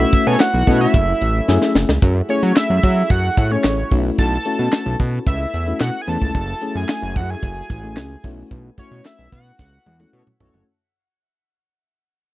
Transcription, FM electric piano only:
0.00 0.47 A3 medium
0.00 0.47 C#4 medium
0.00 0.47 E4 medium
0.00 0.47 F#4 medium
0.67 0.94 A3 loud
0.67 0.94 C#4 medium
0.67 0.94 E4 medium
0.67 0.94 F#4 medium
1.48 1.96 A3 medium
1.48 1.96 C#4 medium
1.48 1.96 E4 medium
1.48 1.96 G#4 loud
2.29 3.05 A3 medium
2.29 3.05 C#4 medium
2.29 3.05 E4 medium
2.29 3.06 G#4 medium
3.51 3.79 A3 medium
3.51 3.80 C#4 medium
3.51 3.80 E4 medium
3.51 3.80 G#4 medium
3.91 4.35 A3 medium
3.91 4.35 C#4 medium
3.91 3.98 D#4 medium
3.91 4.35 F#4 medium
3.98 4.38 E4 medium
4.45 5.21 A3 medium
4.45 5.22 C#4 medium
4.45 5.22 E4 medium
4.45 5.22 F#4 medium
5.67 5.96 A3 medium
5.67 5.96 C#4 medium
5.67 5.96 E4 medium
5.67 5.96 F#4 medium
6.07 6.35 A3 medium
6.07 6.35 C#4 medium
6.07 6.35 E4 medium
6.07 6.35 A4 medium
6.61 7.38 A3 medium
6.61 7.38 C#4 medium
6.61 7.38 E4 medium
6.61 7.38 G#4 medium
7.83 8.12 A3 medium
7.83 8.12 C#4 medium
7.83 8.12 E4 medium
7.83 8.12 G#4 medium
8.24 8.67 A3 medium
8.24 8.67 C#4 medium
8.24 8.67 E4 medium
8.24 8.68 F#4 loud
8.78 9.54 A3 medium
8.78 9.54 C#4 medium
8.78 9.54 E4 medium
8.78 9.54 F#4 medium
9.99 10.28 A3 medium
9.99 10.28 C#4 medium
9.99 10.28 E4 medium
9.99 10.28 F#4 loud
10.40 10.67 A3 medium
10.40 10.67 C#4 medium
10.40 10.67 E4 medium
10.40 10.68 F#4 loud

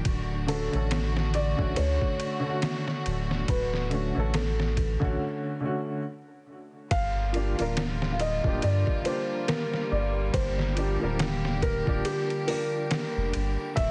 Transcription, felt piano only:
0.48 1.30 A4 medium
1.35 1.79 D5 loud
1.77 3.44 C#5 loud
3.50 4.37 B4 loud
4.35 5.23 A4 medium
6.91 8.11 F5 loud
8.12 8.19 F5 medium
8.20 8.64 D#5 loud
8.63 9.02 D5 medium
9.06 9.50 C5 medium
9.48 9.88 A#4 medium
9.92 10.36 D5 medium
10.34 11.16 C5 medium
11.63 12.02 A#4 loud
12.05 12.49 G4 loud
12.47 13.30 A#4 loud
13.76 13.90 E5 loud

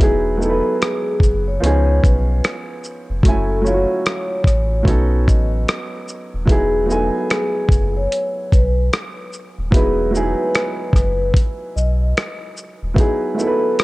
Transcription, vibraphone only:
0.00 0.37 G#4 medium
0.41 0.77 A4 medium
0.81 1.43 G#4 medium
1.48 2.00 C#5 medium
2.04 2.39 B4 medium
3.25 3.61 A4 medium
3.65 4.42 C#5 medium
4.47 4.83 C#5 medium
5.27 5.50 D#5 medium
6.49 6.85 G#4 medium
6.90 7.26 A4 medium
7.30 7.92 G#4 medium
7.97 8.52 C#5 medium
8.53 8.88 B4 medium
9.74 10.10 G#4 medium
10.14 10.91 B4 medium
10.95 11.31 B4 medium
11.76 11.98 D#5 medium
12.98 13.38 G#4 medium
13.38 13.74 A4 medium
13.79 13.83 G#4 medium

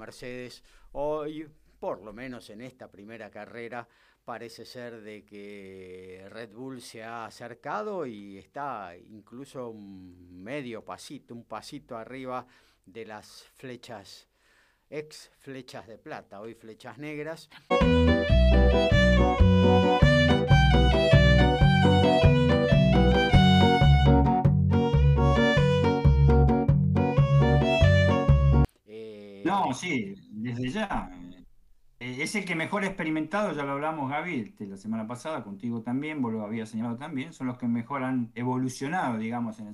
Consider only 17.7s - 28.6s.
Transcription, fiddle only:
17.70 17.83 C#5 loud
17.81 18.09 B4 loud
18.08 18.30 D5 medium
18.29 18.55 E5 medium
18.53 18.73 D5 medium
18.71 18.91 E5 loud
18.91 19.13 D5 loud
19.13 19.19 D5 medium
19.17 19.40 C#5 medium
19.38 20.01 B4 loud
20.02 20.27 D5 loud
20.29 20.38 F#5 medium
20.48 20.72 G5 loud
20.70 20.93 F#5 medium
20.92 21.13 E5 loud
21.12 21.40 D5 loud
21.39 21.60 F#5 medium
21.59 21.83 G5 loud
21.82 22.05 F#5 medium
22.04 22.24 E5 loud
22.22 22.51 B4 loud
22.50 22.70 D5 medium
22.69 22.94 E5 medium
22.93 23.13 F#5 medium
23.12 23.31 G5 loud
23.31 24.01 F#5 loud
24.71 24.94 A#4 medium
24.93 25.17 B4 medium
25.18 25.37 C#5 medium
25.35 25.59 D5 loud
25.57 25.86 B4 loud
25.84 26.29 A#4 medium
26.97 27.19 B4 medium
27.17 27.44 C#5 medium
27.42 27.61 D5 medium
27.63 27.85 E5 loud
27.83 28.12 D5 loud
28.11 28.54 C#5 medium

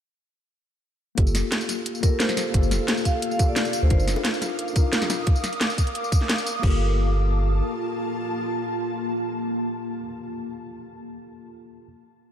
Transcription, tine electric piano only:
1.15 2.00 A#3 medium
1.15 2.01 F4 medium
1.15 2.01 G4 medium
1.20 2.02 A4 medium
2.01 2.50 A#3 medium
2.01 2.52 F4 medium
2.01 2.53 G4 medium
2.06 2.54 A4 medium
2.52 3.36 A#3 medium
2.52 3.37 F4 medium
2.52 3.38 G4 medium
2.57 3.39 A4 loud
3.37 3.87 A#3 medium
3.37 3.88 F4 medium
3.37 3.89 G4 medium
3.42 3.90 A4 loud
3.88 4.72 D4 medium
3.88 4.73 D#4 medium
3.88 4.74 F4 medium
3.93 4.75 A#4 medium
4.73 5.24 D4 medium
4.73 5.25 D#4 medium
4.73 5.25 F4 medium
4.78 5.26 A#4 loud
6.60 9.99 A#3 medium
6.60 10.02 F4 medium
6.64 10.04 G4 medium
6.64 10.07 A4 loud

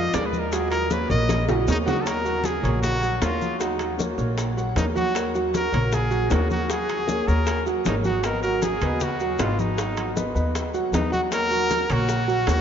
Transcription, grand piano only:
0.00 0.10 F4 medium
0.00 0.10 F5 medium
0.14 0.46 G#3 medium
0.14 0.46 G#4 medium
0.14 0.46 A#4 medium
0.53 0.84 F#3 medium
0.53 0.84 F#4 medium
0.53 0.85 F#5 medium
0.91 1.06 A#3 medium
0.91 1.06 A#4 medium
0.91 1.07 C#5 medium
1.09 1.41 A#3 medium
1.09 1.41 A#4 medium
1.09 1.41 C#5 medium
1.48 1.64 F#3 medium
1.48 1.64 F#4 medium
1.48 1.64 F#5 medium
1.68 1.84 A#3 medium
1.68 1.84 A#4 medium
1.68 1.84 C#5 medium
1.86 2.02 F#3 medium
1.86 2.02 F#4 loud
1.86 2.03 F#5 medium
2.05 2.21 A#3 medium
2.05 2.22 A#4 medium
2.05 2.22 C#5 medium
2.24 2.56 F#3 medium
2.24 2.57 F#4 medium
2.24 2.57 F#5 medium
2.63 2.95 A#3 medium
2.63 2.95 A#4 medium
2.63 2.95 C#5 medium
3.01 3.18 F#3 medium
3.01 3.18 F#4 medium
3.01 3.18 F#5 medium
3.22 3.53 A#3 medium
3.22 3.54 A#4 medium
3.22 3.54 C#5 medium
3.60 3.92 F#3 medium
3.60 3.92 F#4 medium
3.60 3.92 F#5 medium
3.97 4.14 A#3 medium
3.97 4.14 A#4 medium
3.97 4.15 C#5 medium
4.18 4.50 A#3 medium
4.18 4.50 A#4 medium
4.18 4.50 C#5 medium
4.57 4.73 F#3 medium
4.57 4.73 F#4 medium
4.57 4.73 F#5 medium
4.76 4.92 A#3 medium
4.76 4.93 A#4 medium
4.76 4.92 C#5 medium
4.95 5.11 F#3 medium
4.95 5.11 F#4 medium
4.95 5.12 F#5 loud
5.15 5.31 A#3 medium
5.15 5.31 A#4 medium
5.15 5.32 C#5 medium
5.35 5.66 F#3 medium
5.35 5.67 F#4 medium
5.35 5.67 F#5 medium
5.72 6.04 A#3 medium
5.72 6.04 A#4 medium
5.72 6.04 C#5 medium
6.10 6.27 F#3 medium
6.10 6.27 F#4 medium
6.10 6.27 F#5 medium
6.30 6.62 A#3 medium
6.30 6.62 A#4 medium
6.30 6.62 C#5 medium
6.68 7.00 F#3 medium
6.68 7.01 F#4 medium
6.68 7.01 F#5 medium
7.09 7.24 A#3 medium
7.09 7.24 A#4 medium
7.09 7.25 C#5 medium
7.27 7.59 A#3 medium
7.27 7.59 A#4 medium
7.27 7.59 C#5 medium
7.66 7.82 F#3 medium
7.66 7.82 F#4 medium
7.66 7.82 F#5 medium
7.87 8.02 A#3 medium
7.87 8.02 A#4 medium
7.87 8.02 C#5 medium
8.05 8.21 F#3 medium
8.05 8.21 F#4 medium
8.05 8.21 F#5 medium
8.25 8.40 B3 medium
8.25 8.40 B4 medium
8.25 8.41 D#5 medium
8.44 8.75 F#3 medium
8.44 8.75 F#4 medium
8.44 8.75 F#5 medium
8.83 9.14 B3 medium
8.83 9.14 B4 medium
8.83 9.14 D#5 medium
9.21 9.36 F#3 medium
9.21 9.36 F#4 medium
9.21 9.37 F#5 medium
9.39 9.71 B3 medium
9.39 9.71 B4 medium
9.39 9.71 D#5 medium
9.77 10.09 F#3 medium
9.77 10.09 F#4 medium
9.77 10.09 F#5 medium
10.16 10.32 B3 medium
10.16 10.32 B4 medium
10.16 10.32 D#5 medium
10.35 10.67 B3 medium
10.35 10.67 B4 medium
10.35 10.67 D#5 medium
10.74 10.90 F#3 medium
10.74 10.90 F#4 medium
10.74 10.90 F#5 medium
10.93 11.09 B3 medium
10.93 11.09 B4 medium
10.93 11.10 D#5 medium
11.12 11.28 F#3 medium
11.12 11.28 F#4 medium
11.12 11.28 F#5 loud
11.31 11.47 A#3 medium
11.31 11.47 A#4 medium
11.31 11.48 C#5 medium
11.51 11.83 F#3 medium
11.51 11.83 F#4 medium
11.51 11.83 F#5 medium
11.90 12.21 A#3 medium
11.90 12.21 A#4 medium
11.90 12.22 C#5 medium
12.28 12.44 F#3 medium
12.28 12.44 F#4 medium
12.28 12.44 F#5 medium
12.47 12.60 A#3 medium
12.47 12.60 A#4 medium
12.47 12.60 C#5 medium

